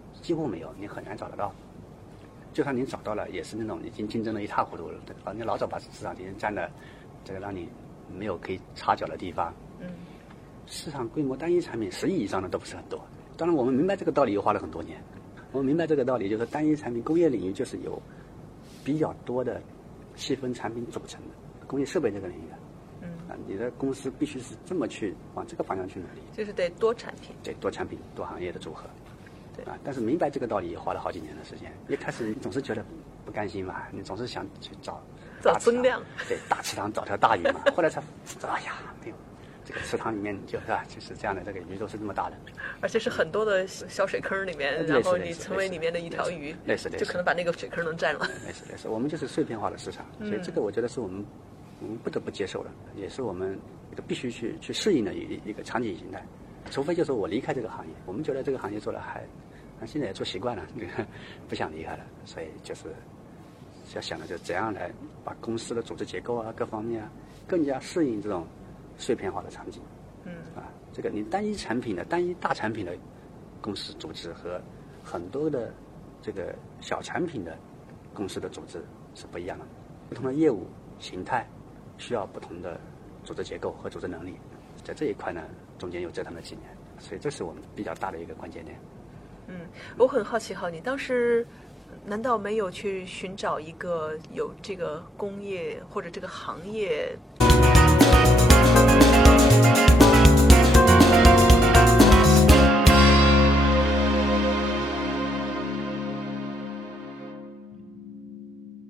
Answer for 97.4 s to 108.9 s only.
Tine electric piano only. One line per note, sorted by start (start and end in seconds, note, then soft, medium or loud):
97.40 98.52 A#2 loud
97.40 98.52 D#4 medium
97.40 98.25 F#4 medium
97.40 98.52 B4 loud
97.75 97.99 C#5 medium
97.75 97.99 A#5 medium
98.00 98.24 A#4 medium
98.00 98.24 F#5 medium
98.25 98.73 F#4 medium
98.25 98.73 D#5 medium
98.49 98.65 A#3 medium
98.49 98.65 C#4 medium
98.49 98.66 G#4 medium
98.49 98.66 C5 medium
98.75 99.06 A#3 medium
98.75 99.07 C#4 medium
98.75 99.07 G#4 medium
98.75 99.07 C5 loud
99.25 99.88 A#3 medium
99.25 99.88 C#4 medium
99.25 99.88 G#4 medium
99.25 99.89 D#5 medium
100.00 100.40 A3 loud
100.00 100.40 C#4 medium
100.00 100.40 G4 medium
100.00 100.41 B4 loud
100.50 100.66 A#3 medium
100.50 100.66 F4 medium
100.50 100.66 F#4 medium
100.50 100.66 C5 medium
100.74 101.06 A#3 medium
100.74 101.07 F4 medium
100.74 101.07 F#4 medium
100.74 101.07 C5 loud
101.25 101.56 A#3 medium
101.25 101.57 F4 medium
101.25 101.57 F#4 medium
101.25 101.57 C5 medium
101.74 102.00 A#3 medium
101.74 102.00 F4 medium
101.74 101.99 F#4 medium
101.74 102.00 C5 loud
102.00 102.40 G#3 medium
102.00 102.40 E4 medium
102.00 102.40 F#4 medium
102.00 102.06 B4 medium
102.07 102.44 C5 loud
102.47 102.63 G#3 medium
102.47 102.64 C#4 medium
102.47 102.65 F4 medium
102.52 102.65 C5 medium
102.85 107.69 G#3 medium
102.85 107.71 C#4 medium
102.85 107.72 F4 medium
102.90 107.74 C5 medium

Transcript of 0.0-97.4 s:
几乎没有，你很难找得到。就算你找到了，也是那种已经竞争的一塌糊涂了，啊，你老早把市场已经占了，这个让你没有可以插脚的地方。嗯。市场规模单一产品十亿以上的都不是很多。当然，我们明白这个道理又花了很多年。我们明白这个道理，就是单一产品工业领域就是由比较多的细分产品组成的工业设备这个领域。啊，你的公司必须是这么去往这个方向去努力，就是得多产品，对多产品、多行业的组合，对啊。但是明白这个道理也花了好几年的时间。一开始你总是觉得不甘心嘛，你总是想去找找增量，对大池塘找条大鱼嘛。后来才哎呀，没有这个池塘里面就是吧，就是这样的，这个鱼都是这么大的，而且是很多的小水坑里面，然后你成为里面的一条鱼，类似类似，就可能把那个水坑能占了。类似类似，我们就是碎片化的市场，所以这个我觉得是我们。我们不得不接受了，也是我们一个必须去去适应的一一个场景形态。除非就是我离开这个行业，我们觉得这个行业做的还那现在也做习惯了，不想离开了，所以就是要想的就怎样来把公司的组织结构啊各方面啊更加适应这种碎片化的场景。嗯啊，这个你单一产品的单一大产品的公司组织和很多的这个小产品的公司的组织是不一样的，不同的业务形态需要不同的组织结构和组织能力，在这一块呢，中间又折腾了几年，所以这是我们比较大的一个关键点。嗯，我很好奇哈，你当时难道没有去寻找一个有这个工业或者这个行业